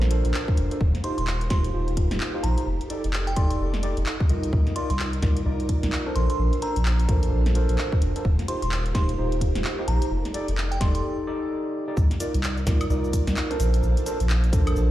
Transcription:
Already playing: sub bass A#1, string machine D4 F4 C5 C6
0.02 snare, closed hi-hat
0.11 tine electric piano D4 A4 A#4 C5, closed hi-hat
0.25 sub bass A#1, closed hi-hat
0.34 clap
0.48 kick
0.57 sub bass F1, closed hi-hat
0.71 tine electric piano D4 A4 A#4 C5, closed hi-hat
0.81 sub bass D#1, string machine G4 A#4, kick
0.95 snare, closed hi-hat
1.04 tine electric piano D#4 F4 G4 C5, synth bell C6, closed hi-hat
1.18 sub bass D#1, synth bell C6, closed hi-hat
1.27 clap
1.41 closed hi-hat
1.50 sub bass D#1, tine electric piano D#4 F4 G4 C5, synth bell C6, kick, snare, closed hi-hat
1.64 closed hi-hat
1.74 sub bass D#1, tine electric piano D#4 F4 G4 C5
1.88 closed hi-hat
1.97 kick, closed hi-hat
2.11 sub bass D#1, snare, closed hi-hat
2.20 clap
2.34 tine electric piano D#4 F4 G4 C5
2.43 sub bass A#1, synth bell A#5, closed hi-hat
2.58 closed hi-hat
2.67 sub bass F1, string machine D#4 A4 D6
2.81 closed hi-hat
2.90 tine electric piano D#4 G4 A4 D5, closed hi-hat
3.04 sub bass F1, closed hi-hat
3.13 clap
3.27 synth bell G5, closed hi-hat
3.36 sub bass F1, tine electric piano D#4 G4 A4 D5, synth bell C6, kick, closed hi-hat
3.50 synth bell C6, closed hi-hat
3.60 sub bass F1
3.74 snare, closed hi-hat
3.83 tine electric piano D#4 G4 A4 D5, closed hi-hat
3.97 sub bass F1, closed hi-hat
4.06 clap
4.20 kick
4.29 sub bass C2, tine electric piano D#4 F4 A#4 D#5, closed hi-hat
4.43 closed hi-hat
4.53 sub bass C2, string machine F4 A#4, kick
4.67 snare, closed hi-hat
4.76 tine electric piano D#4 F4 A#4 D5, synth bell C6, closed hi-hat
4.90 sub bass C2, synth bell C6, closed hi-hat
4.99 clap
5.13 closed hi-hat
5.22 sub bass C2, tine electric piano D#4 F4 A#4 D5, kick, snare, closed hi-hat
5.37 closed hi-hat
5.46 sub bass C2, tine electric piano D#4 F4 A#4 D5
5.60 closed hi-hat
5.69 kick, closed hi-hat
5.83 sub bass C2, snare, closed hi-hat
5.92 clap
6.06 tine electric piano D4 A4 A#4 C5
6.15 sub bass A#1, string machine D4 C5 C6, synth bell C6, closed hi-hat
6.30 synth bell C6, closed hi-hat
6.39 sub bass A#1
6.53 closed hi-hat
6.62 tine electric piano D4 A4 A#4 C5, synth bell A#5, closed hi-hat
6.76 sub bass A#1, closed hi-hat
6.85 clap
6.99 closed hi-hat
7.09 sub bass A#1, tine electric piano D4 A4 A#4 C5, kick, closed hi-hat
7.23 closed hi-hat
7.32 sub bass A#1
7.46 snare, closed hi-hat
7.55 tine electric piano D4 A4 A#4 C5, closed hi-hat
7.69 sub bass A#1, closed hi-hat
7.78 clap
7.92 kick
8.02 sub bass F1, closed hi-hat
8.16 tine electric piano D4 A4 A#4 C5, closed hi-hat
8.25 sub bass D#1, string machine G4 A#4, kick
8.39 snare, closed hi-hat
8.48 tine electric piano D#4 F4 G4 C5, synth bell C6, closed hi-hat
8.62 sub bass D#1, synth bell C6, closed hi-hat
8.72 clap
8.86 closed hi-hat
8.95 sub bass D#1, tine electric piano D#4 F4 G4 C5, synth bell C6, kick, snare, closed hi-hat
9.09 closed hi-hat
9.18 sub bass D#1, tine electric piano D#4 F4 G4 C5
9.32 closed hi-hat
9.41 kick, closed hi-hat
9.55 sub bass D#1, snare, closed hi-hat
9.64 clap
9.79 tine electric piano D#4 F4 G4 C5
9.88 sub bass A#1, synth bell A#5, closed hi-hat
10.02 closed hi-hat
10.11 sub bass F1, string machine D#4 A4 D5
10.25 snare, closed hi-hat
10.34 tine electric piano D#4 G4 A4 D5, closed hi-hat
10.48 sub bass F1, closed hi-hat
10.58 clap
10.71 synth bell G5, closed hi-hat
10.81 sub bass F1, tine electric piano D#4 G4 A4 D5, synth bell C6, kick, snare, closed hi-hat
10.95 synth bell C6, closed hi-hat
11.27 tine electric piano D#4 G4 A4 D5
11.88 tine electric piano D#4 G4 A4 D5
11.97 sub bass C2, string machine D#4 F4 A#4 D5, kick, shaker
12.11 snare, closed hi-hat, shaker
12.20 tine electric piano D#4 F4 A#4 D5, closed hi-hat, shaker
12.34 sub bass C2, closed hi-hat, shaker
12.43 clap, shaker
12.58 closed hi-hat, shaker
12.67 sub bass C2, tine electric piano D#4 F4 A#4 D5, kick, snare, closed hi-hat, shaker
12.81 closed hi-hat, high woodblock, shaker
12.90 sub bass C2, tine electric piano D#4 F4 A#4 D5, shaker
13.04 shaker
13.13 kick, closed hi-hat, shaker
13.27 sub bass C2, snare, closed hi-hat, shaker
13.37 clap, shaker
13.51 tine electric piano D4 A4 A#4 C5, closed hi-hat, shaker
13.60 sub bass A#1, string machine D4 C5 A5, closed hi-hat, shaker
13.74 closed hi-hat, shaker
13.83 sub bass A#1, shaker
13.97 closed hi-hat, shaker
14.06 tine electric piano D4 A4 A#4 C5, closed hi-hat, shaker
14.20 sub bass A#1, closed hi-hat, shaker
14.30 clap, shaker
14.44 closed hi-hat, shaker
14.53 sub bass A#1, tine electric piano D4 A4 A#4 C5, kick, closed hi-hat, shaker
14.67 closed hi-hat, high woodblock, shaker
14.76 sub bass A#1, shaker

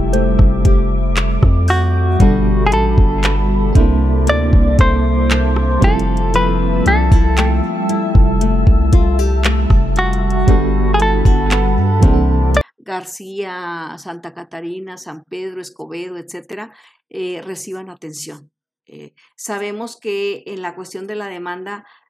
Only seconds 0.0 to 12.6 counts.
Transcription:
Already playing: 808-style bass F1, nylon-string guitar F3 A3 E4, fm electric piano G3 C4 E4 F4 A4, ambient pad G3 E5 A5 D6, clean electric guitar G4
0.13 nylon-string guitar A3, synth bell C5, closed hi-hat
0.39 808-style bass F1, kick, cross-stick
0.65 nylon-string guitar G4, kick, closed hi-hat
1.17 nylon-string guitar A3, clap, closed hi-hat
1.43 808-style bass F2, kick, cross-stick
1.68 clean electric guitar F#4, synth bell G6, open hi-hat
2.19 808-style bass G1, fm electric piano B2 G3 D4 F#4 A4, nylon-string guitar G3, ambient pad G3 F#4 B5, kick, closed hi-hat
2.67 clean electric guitar G#4
2.72 808-style bass A1, nylon-string guitar F#4, clean electric guitar A4, synth bell B5, closed hi-hat
2.98 808-style bass G1, kick
3.24 nylon-string guitar B3, synth bell A5, clap, closed hi-hat
3.73 808-style bass C2, nylon-string guitar C3, ambient pad A#3 E5 A5 D6, fm electric piano C4 D4 A4, kick, closed hi-hat
3.78 fm electric piano A#3 E4
4.27 808-style bass D2, nylon-string guitar A#3, clean electric guitar D5, closed hi-hat
4.53 808-style bass C2, kick
4.79 808-style bass C2, nylon-string guitar A4, clean electric guitar C5, kick, closed hi-hat
5.31 nylon-string guitar A#3, clap, closed hi-hat
5.56 cross-stick
5.80 808-style bass F1, nylon-string guitar F3, fm electric piano G3 C4 E4, ambient pad G3 E5 A5 E6, kick, closed hi-hat
5.84 fm electric piano F4 A4, clean electric guitar A4
5.99 closed hi-hat
6.17 closed hi-hat
6.34 nylon-string guitar F3, clean electric guitar B4, closed hi-hat
6.86 808-style bass C2, nylon-string guitar D4, clean electric guitar A4, closed hi-hat
7.12 808-style bass C2, nylon-string guitar E4, kick
7.37 nylon-string guitar A3, synth bell G5, clap, closed hi-hat
7.89 nylon-string guitar E4, closed hi-hat
8.15 808-style bass F1, kick
8.41 nylon-string guitar A3, closed hi-hat
8.67 808-style bass C2, kick
8.93 nylon-string guitar F4, kick, closed hi-hat
9.19 nylon-string guitar G4
9.44 nylon-string guitar A3, clap, closed hi-hat
9.70 808-style bass F1, kick, cross-stick
9.96 nylon-string guitar F4, clean electric guitar F#4, closed hi-hat
10.13 closed hi-hat
10.30 closed hi-hat
10.47 808-style bass G1, fm electric piano G3 B3 D4 F#4 A4, nylon-string guitar G3, ambient pad F#5 B5, kick, closed hi-hat
10.94 clean electric guitar G#4
11.00 nylon-string guitar E4, clean electric guitar A4, closed hi-hat
11.25 808-style bass G1, nylon-string guitar F#4, kick
11.51 nylon-string guitar B3, synth bell F#5, clap, closed hi-hat
11.77 808-style bass G2
12.00 808-style bass C2, nylon-string guitar C3, fm electric piano E3 A#3 C4, ambient pad A#3 E5 D6, kick, closed hi-hat
12.05 fm electric piano D4 G#4
12.13 fm electric piano A4
12.54 nylon-string guitar A#3, clean electric guitar D5, closed hi-hat

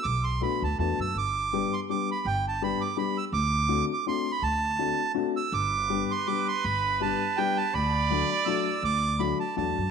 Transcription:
0.03 upright bass B1, accordion D6
0.24 accordion C6
0.41 upright piano A3 B3 D4 F#4, accordion B5
0.62 upright bass D2, accordion A5
0.79 upright bass E2, upright piano A3 B3 D4 F#4, accordion A5
0.99 upright bass F#2, accordion E6
1.15 upright bass G1, accordion D6
1.53 upright piano G3 B3 D4 G4
1.73 accordion C6
1.89 upright piano G3 B3 D4 G4, accordion D6
2.12 accordion B5
2.25 upright bass G1, accordion G5
2.48 accordion A5
2.62 upright piano G3 B3 D4 G4, accordion B5
2.81 accordion D6
2.97 upright piano G3 B3 D4 G4, accordion B5
3.18 accordion E6
3.33 upright bass D2, accordion D6
3.68 upright piano A3 C4 D4 F#4
3.93 accordion D6
4.06 upright piano A3 C4 D4 F#4, accordion C6
4.32 accordion B5
4.42 upright bass D2, accordion A5
4.79 upright piano A3 C4 D4 F#4
5.14 upright piano A3 C4 D4 F#4
5.37 accordion E6
5.52 upright bass G1, muted trumpet B4, accordion D6
5.90 upright piano G3 B3 D4 G4
6.11 accordion C6
6.27 upright piano G3 B3 D4 G4, accordion D6
6.48 accordion C6
6.64 upright bass G1, accordion B5
7.01 upright piano G3 B3 D4 G4, accordion A5
7.37 upright piano G3 B3 D4 G4, accordion G5
7.57 accordion A5
7.74 upright bass D2, muted trumpet D5, accordion B5
8.10 upright piano F#3 A3 D4 F#4
8.31 accordion B5
8.45 upright piano F#3 A3 D4 F#4, accordion E6
8.82 upright bass D2, accordion D6
9.19 upright piano F#3 A3 D4 F#4, accordion B5
9.40 accordion A5
9.56 upright bass E2, upright piano F#3 A3 D4 F#4, accordion A5
9.78 upright bass F#2

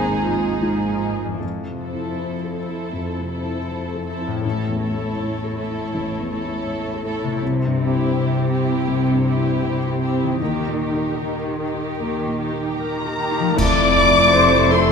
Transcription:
Already playing: double bass section G#1, felt piano D#2 G#2 G#3 D#4 F4, cello section G#2, viola section G#3, clarinet C4, violin section D#4 G#4 C5
0.22 viola section F3
0.61 viola section F3, felt piano G#3 D#4 F4
1.24 harp F2
1.29 harp C4
1.34 harp E4
1.38 felt piano F2, harp A4
1.42 cello section F2
1.67 felt piano C3
1.80 viola section E4, violin section A4 C5
1.93 felt piano E4
2.19 cello section F2, felt piano C5
2.44 felt piano A4
2.55 viola section E4, violin section A4 C5
2.68 felt piano E4
2.93 felt piano F2, cello section F2
3.18 felt piano C3
3.30 viola section E4, violin section A4 C5
3.43 felt piano E4
3.69 cello section F2, felt piano C5
3.94 felt piano A4
4.06 viola section E4, violin section A4 C5
4.19 felt piano E4
4.27 harp A2
4.31 harp C#4
4.36 harp E4
4.41 cello section A2, viola section E4, harp A4, violin section A4 C#5
4.45 felt piano A1
4.69 felt piano E2
4.80 viola section E4, violin section A4 C#5
4.95 felt piano E4
5.20 cello section A2, felt piano C#5
5.44 felt piano A4
5.56 viola section E4, violin section A4 C#5
5.70 felt piano E4
5.94 felt piano A1, cello section A2
6.20 felt piano E2
6.30 viola section E4, violin section A4 C#5
6.44 felt piano E4
6.68 cello section A2, felt piano C#5
6.94 felt piano A4
7.04 viola section E4, violin section A4 C#5
7.19 felt piano E4
7.24 harp C3
7.28 harp C4
7.32 harp E4
7.37 harp G4
7.42 felt piano C2, cello section C3
7.66 felt piano G2
7.78 viola section E4, violin section G4 C5
7.91 felt piano E4
8.15 cello section C3, felt piano C5
8.39 felt piano G4
8.50 viola section E4, violin section G4 C5
8.63 felt piano E4
8.87 felt piano C2, cello section C3
9.12 felt piano G2
9.24 viola section E4, violin section G4 C5
9.37 felt piano E4
9.63 cello section C3, felt piano C5
9.88 felt piano G4
10.01 viola section E4, violin section G4 C5
10.13 felt piano E4
10.23 harp D#3
10.28 harp A#3
10.32 harp D#4
10.37 cello section D#3, viola section D#4, harp G4, violin section A#4
10.41 felt piano D#2, violin section G4
10.67 felt piano A#2
10.80 viola section D#4, violin section G4 A#4
10.94 felt piano D#4
11.19 cello section D#3, felt piano A#4
11.48 felt piano G4
11.59 viola section D#4, violin section G4 A#4
11.74 felt piano D#4
11.99 felt piano D#2, cello section D#3
12.26 felt piano A#2
12.39 viola section D#4, violin section G4 A#4
12.53 felt piano D#4
12.78 cello section D#3, felt piano A#4, clarinet A#4, violin section A#5
13.05 felt piano G4
13.17 viola section D#4, violin section G4 A#4
13.31 felt piano D#4
13.40 harp F3
13.44 harp A3
13.53 french horn section E4, harp A4
13.57 double bass section F1, felt piano F2, cello section F2, violin section A3 E4 D6, french horn section A3, viola section D5, clarinet D5, concert bass drum, crash
14.34 felt piano C3, viola section C5
14.72 viola section A4, clarinet C5, violin section C6

